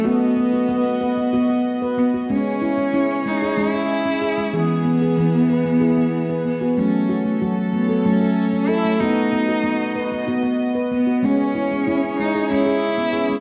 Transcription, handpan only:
X:1
M:7/8
L:1/16
Q:1/4=94
K:Bmix
V:1 name="Handpan"
F2 B, F z2 B B, F B,2 B B, F | G,2 E G, E2 G, G G, G2 C G G, | G2 B, G B,2 B B, G B,2 B B, F | A,2 F A, F2 A, A A, A2 C A A, |
F2 B, F B,2 B B, F B,2 B B, F | G,2 E G, E2 G, G G, G2 B, G G, |]
V:2 name="Handpan"
B,4 B,4 B,6 | C4 C4 C6 | E,4 E,4 E6 | F,4 F,4 F,6 |
B,4 z4 B,6 | C4 C4 C6 |]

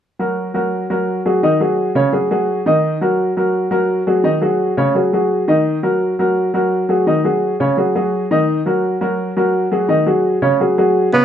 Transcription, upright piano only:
X:1
M:4/4
L:1/8
Q:1/4=170
K:Ebm
V:1 name="Upright piano"
z [G,GB]2 [G,GB]2 [G,GB]2 [G,GA] | [E,Ee] [G,GA]2 [D,Dd] [G,GA] [G,GA]2 [E,Ee]- | [E,Ee] [G,GB]2 [G,GB]2 [G,GB]2 [G,GA] | [E,Ee] [G,GA]2 [D,Dd] [G,GA] [G,GA]2 [E,Ee]- |
[E,Ee] [G,GB]2 [G,GB]2 [G,GB]2 [G,GA] | [E,Ee] [G,GA]2 [D,Dd] [G,GA] [G,GA]2 [E,Ee]- | [E,Ee] [G,GB]2 [G,GB]2 [G,GB]2 [G,GA] | [E,Ee] [G,GA]2 [D,Dd] [G,GA] [G,GA]2 [D,Dd] |]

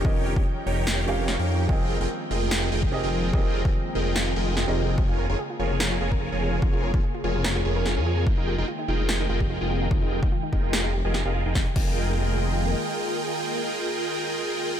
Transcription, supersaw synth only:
X:1
M:4/4
L:1/16
Q:"Swing 16ths" 1/4=146
K:Fm
V:1 name="Supersaw synth"
[EGB]3 [Gg] z2 [EGBdg]4 [EGBdg]3 [EGBdg]3 | z3 [FABeg] z2 [FABeg]4 [FABeg]3 [FABeg]3 | [Aeg]3 F z2 [FABeg]4 [FABeg]3 [FABeg]3 | A3 [FABda] z2 [FABda]4 [FABda]3 [FABda]3 |
A3 [FB] z2 [FABda]4 [FABda]3 [FABda]3 | [FABeg]3 [FABeg] z2 [FABeg]4 [FABeg]3 [FABeg]3 | [FAe]3 z3 [FABeg]4 z [FABea]2 [FABef]2 [FABeg] | [Ag] z [FABeg]12- [FABeg]2- |
[FABeg]16 |]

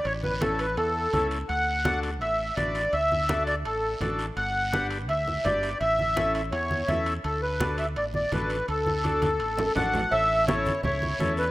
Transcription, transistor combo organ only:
X:1
M:4/4
L:1/8
Q:1/4=167
K:D
V:1 name="Transistor combo organ"
z2 [CEA] z3 [CEA] z | z2 [DFA] z3 [DFB] z | z2 [DFA] z3 [DFA] z | z2 [DGB] z3 [DGB] z |
z2 [CEA] z3 [CEA] z | z2 [DFA] z3 [DFA] z | z2 [DFA] z3 [DFA] z | z2 [CEA] z3 [CEA] z |]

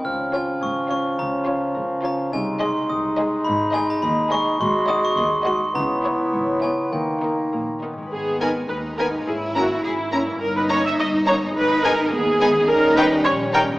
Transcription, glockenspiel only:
X:1
M:2/4
L:1/16
Q:1/4=105
K:Ab
V:1 name="Glockenspiel"
f'2 a2 d'2 d'2 | b6 b2 | a2 c'2 e'2 z2 | [K:G#m] b2 g a b2 c'2 |
^b2 d' c' b2 b2 | a6 g2 | =g6 z2 | z8 |
z8 | z8 | z8 | z8 |]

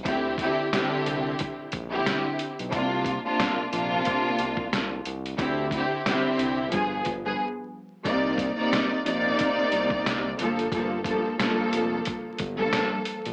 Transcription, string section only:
X:1
M:4/4
L:1/16
Q:"Swing 16ths" 1/4=90
K:Dphr
V:1 name="String section"
[D,C=EG]2 [D,CEG]2 [D,CEG]6 z [D,CEG]4 z | [C,B,DF]3 [C,B,DF]3 [C,B,DF]6- [C,B,DF] z3 | [D,C=EG]2 [D,CEG]2 [D,CEG]4 [G,,F,=B,_A]2 z [G,,F,B,A] z4 | [K:Cm] [C,B,Ed]3 [C,B,Ed]3 [C,B,Ed]6- [C,B,Ed] z [G,,F,B,=A]2 |
[G,,F,B,=A]2 [G,,F,B,A]2 [G,,F,B,A]6 z [G,,F,B,A]4 z |]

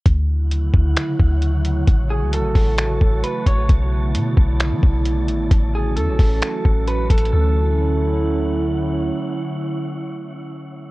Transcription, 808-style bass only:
X:1
M:4/4
L:1/16
Q:1/4=132
K:D
V:1 name="808-style bass" clef=bass
D,,6 D,,2 z2 D,,6 | A,,,3 C,,3/2 A,,,3/2 A,,,4 A,,,2 z2 A,,,2 | B,,,4 B,,2 B,,,3 F, B,,,4 A,,,2 | A,,,4 E,, A,,, A,,,2 z2 A,,,4 A,,,2 |
D,,16 | z16 |]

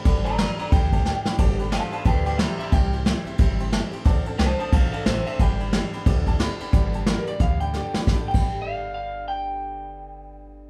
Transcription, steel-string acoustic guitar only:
X:1
M:4/4
L:1/16
Q:"Swing" 1/4=180
K:G
V:1 name="Steel-string acoustic guitar"
[G,,D,G,B,DG]2 [G,B,DG]2 [DG]2 [G,B,DG]2 [G,,D,G,B,DG]2 [G,B,DG]2 [G,B,DG]2 [G,B,DG]2 | [G,,D,G,B,DG]2 [G,B,DG]2 [G,DG]2 [G,B,DG]2 [G,,D,G,B,DG]2 [G,B,DG]2 [G,B,DG]2 [G,B,DG]2 | [C,G,CEG]2 [CEG]2 [G,CEG]2 [CEG]2 [C,G,CEG]2 [CEG]2 [G,CEG]2 [CEG]2 | [D,F,CDA]2 [CDA]2 [F,CDA]2 [CDA]2 [D,F,CDA]2 [CDA]2 [F,CDA]2 [CDA]2 |
[G,,D,G,B,DG]2 [G,B,DG]2 [G,B,DG]2 [G,B,DG]2 [G,,D,G,B,DG]2 [G,B,DG]2 [G,B,DG]2 [G,B,DG]2 | [G,,D,G,B,DG]2 [G,B,DG]2 [G,,D,G,B,DG]2 [G,B,DG]2 [G,B,DG]2 [G,B,DG]2 [G,,D,G,B,DG]2 [G,B,DG]2 | [G,,D,G,B,DG] z2 [G,,D,G,B,DG]12- [G,,D,G,B,DG]- | [G,,D,G,B,DG]16 |]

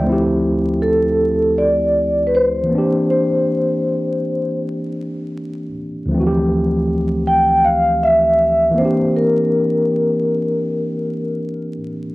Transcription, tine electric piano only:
X:1
M:4/4
L:1/8
Q:"Swing 16ths" 1/4=79
K:Dm
V:1 name="Tine electric piano"
[D,,F,A,CEG]6- [D,,F,A,CEG] [E,B,CDG]- | [E,B,CDG]6- [E,B,CDG] z | [D,,E,F,A,C^FG]6- [D,,E,=F,A,C^FG] [E,B,CDG]- | [E,B,CDG]6- [E,B,CDG] z |]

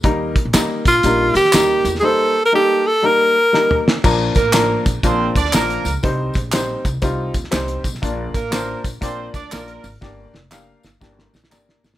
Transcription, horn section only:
X:1
M:4/4
L:1/16
Q:"Swing" 1/4=120
K:Bb
V:1 name="Horn section"
z16 | z16 | z2 [B,B]4 z2 [Cc]2 [Dd]2 [B,B]3 z | z16 |
z2 [B,B]4 z2 [Cc]2 [Dd]2 [B,B]3 z | z16 |]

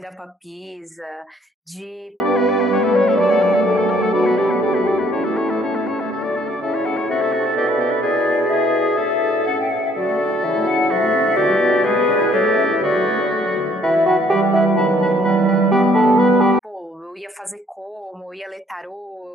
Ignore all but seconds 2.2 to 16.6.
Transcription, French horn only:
X:1
M:2/4
L:1/16
Q:1/4=126
K:D
V:1 name="French horn"
B6 c2 | d4 A4 | F2 G2 A2 G2 | E4 z4 |
D F D F C E C E | =C D C D B, D B, D | E4 E4 | D4 C2 z2 |
F, A, D F E, A, C E | F, A, =C D D, G, B, D | ^G, B, D E =G, A, C E | D, F, A, D A, F, D, F, |
[K:Em] E,4 E,4 | ^D,4 E,4 | G,4 G,4 |]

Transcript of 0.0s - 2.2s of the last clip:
da papisa, de,